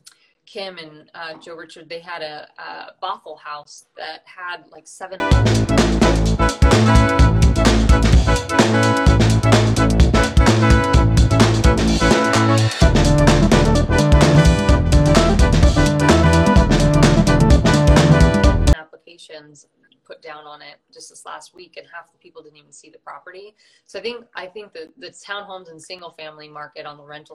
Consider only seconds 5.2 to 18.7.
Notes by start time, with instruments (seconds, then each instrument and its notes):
5.31 analog synth bass A1, horn section C#4 E4 A4 B4, kick, closed hi-hat
5.45 snare
5.55 closed hi-hat
5.69 analog synth bass A1, horn section C#4 E4 A4 E5, closed hi-hat
5.78 snare, clap, closed hi-hat
5.92 closed hi-hat
6.01 analog synth bass A1, horn section C#4 E4 A4 B4, snare, closed hi-hat
6.15 closed hi-hat
6.26 closed hi-hat
6.39 analog synth bass A1, horn section C#4 E4 A4 B4
6.49 closed hi-hat
6.62 analog synth bass A2, horn section C#4 E4 A4 B4, kick, closed hi-hat
6.72 analog synth bass A2, snare, clap, closed hi-hat
6.86 horn section C#4 E4 A4 B4, closed hi-hat
6.95 kick, closed hi-hat
7.09 closed hi-hat
7.19 analog synth bass A1, horn section C#4 E4 A4 B4, kick, closed hi-hat
7.42 kick, closed hi-hat
7.56 analog synth bass A1, horn section C#4 E4 A4 E5, closed hi-hat
7.66 snare, clap, closed hi-hat
7.80 closed hi-hat
7.89 analog synth bass A1, horn section C#4 E4 A4 B4, kick, closed hi-hat
8.02 snare, closed hi-hat
8.12 kick, closed hi-hat, open hi-hat
8.26 analog synth bass A1, horn section C#4 E4 A4 B4
8.36 closed hi-hat
8.49 analog synth bass A2, horn section C#4 E4 A4 B4, closed hi-hat
8.59 analog synth bass A2, snare, clap, closed hi-hat
8.73 horn section C#4 E4 A4 B4
8.83 closed hi-hat
8.97 closed hi-hat
9.06 analog synth bass A1, horn section C#4 E4 A4 B4, kick, closed hi-hat
9.20 snare
9.30 closed hi-hat
9.43 analog synth bass A1, horn section C#4 E4 A4 E5, closed hi-hat
9.53 snare, clap, closed hi-hat
9.67 closed hi-hat
9.76 analog synth bass A1, horn section C#4 E4 A4 B4, closed hi-hat
9.90 closed hi-hat
10.00 kick, closed hi-hat
10.14 analog synth bass A1, horn section C#4 E4 A4 B4, snare
10.23 closed hi-hat
10.37 analog synth bass A2, horn section C#4 E4 A4 B4, kick, closed hi-hat
10.47 analog synth bass A2, snare, clap, closed hi-hat
10.60 horn section C#4 E4 A4 B4, closed hi-hat
10.70 kick, closed hi-hat
10.84 closed hi-hat
10.93 analog synth bass A1, horn section C#4 E4 A4 B4, kick, closed hi-hat
11.17 kick, closed hi-hat
11.31 analog synth bass A1, horn section C#4 E4 A4 E5, closed hi-hat
11.40 snare, clap, closed hi-hat
11.54 closed hi-hat
11.64 analog synth bass A1, horn section C#4 E4 A4 B4, kick, closed hi-hat
11.78 snare, closed hi-hat
11.88 closed hi-hat, open hi-hat, reverse cymbal
12.01 analog synth bass A1, horn section C#4 E4 A4 B4
12.11 horn section C#4 E4 A4 B4, snare, closed hi-hat
12.24 analog synth bass A2, closed hi-hat
12.34 analog synth bass A2, clap, closed hi-hat
12.48 horn section C#4 E4 A4 C#5
12.58 closed hi-hat
12.71 closed hi-hat
12.81 analog synth bass E1, transistor combo organ E3, horn section D4 E4 G4 B4, kick, closed hi-hat
12.95 transistor combo organ D3, snare
13.05 transistor combo organ D3, closed hi-hat
13.18 analog synth bass E1, horn section D4 E4 G4 D5, closed hi-hat
13.28 snare, clap, closed hi-hat
13.42 transistor combo organ E3, closed hi-hat, high conga
13.51 analog synth bass E1, transistor combo organ D3, horn section D4 E4 G4 B4, snare, closed hi-hat
13.65 transistor combo organ A3, closed hi-hat, low conga
13.75 transistor combo organ D4, closed hi-hat
13.89 analog synth bass E1, horn section D4 E4 G4 B4
13.98 transistor combo organ D3, closed hi-hat, high conga
14.12 analog synth bass E2, horn section D4 E4 G4 B4, kick, closed hi-hat
14.22 analog synth bass E2, snare, clap, closed hi-hat
14.35 horn section D4 E4 G4 B4, closed hi-hat, low conga
14.45 kick, closed hi-hat
14.58 closed hi-hat, high conga
14.69 analog synth bass E1, transistor combo organ D4, horn section D4 E4 G4 B4, kick, closed hi-hat
14.92 transistor combo organ D3, kick, closed hi-hat
15.06 analog synth bass E1, horn section D4 E4 G4 D5, closed hi-hat
15.16 transistor combo organ E4, snare, clap, closed hi-hat
15.29 transistor combo organ G3, closed hi-hat, high conga
15.39 analog synth bass E1, horn section D4 E4 G4 B4, kick, closed hi-hat
15.52 snare, closed hi-hat, low conga
15.63 transistor combo organ D4, kick, closed hi-hat, open hi-hat
15.76 analog synth bass E1, transistor combo organ D3, horn section D4 E4 G4 B4
15.86 closed hi-hat, high conga
16.00 analog synth bass E2, horn section D4 E4 G4 B4, closed hi-hat
16.09 analog synth bass E2, transistor combo organ E4, snare, clap, closed hi-hat
16.23 horn section D4 E4 G4 B4, low conga
16.33 transistor combo organ E3, closed hi-hat
16.46 transistor combo organ B3, closed hi-hat, high conga
16.56 analog synth bass E1, transistor combo organ E3, horn section D4 E4 G4 B4, kick, closed hi-hat
16.70 transistor combo organ D3, snare
16.80 transistor combo organ D3, closed hi-hat
16.94 analog synth bass E1, horn section D4 E4 G4 D5, closed hi-hat
17.03 snare, clap, closed hi-hat
17.17 transistor combo organ E3, closed hi-hat, high conga
17.27 analog synth bass E1, transistor combo organ D3, horn section D4 E4 G4 B4, closed hi-hat
17.40 transistor combo organ A3, closed hi-hat, low conga
17.50 transistor combo organ D4, kick, closed hi-hat
17.64 analog synth bass E1, horn section D4 E4 G4 B4, snare
17.73 transistor combo organ D3, closed hi-hat, high conga
17.87 analog synth bass E2, horn section D4 E4 G4 B4, kick, closed hi-hat
17.97 analog synth bass E2, snare, clap, closed hi-hat
18.10 horn section D4 E4 G4 B4, closed hi-hat, low conga
18.21 kick, closed hi-hat
18.34 closed hi-hat, high conga
18.43 analog synth bass E1, transistor combo organ D4, horn section D4 E4 G4 B4, kick, closed hi-hat
18.67 transistor combo organ D3, kick, closed hi-hat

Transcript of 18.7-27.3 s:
applications put down on it just this last week, and half the people didn't even see the property. So I think I think the the townhomes and single family market on the rental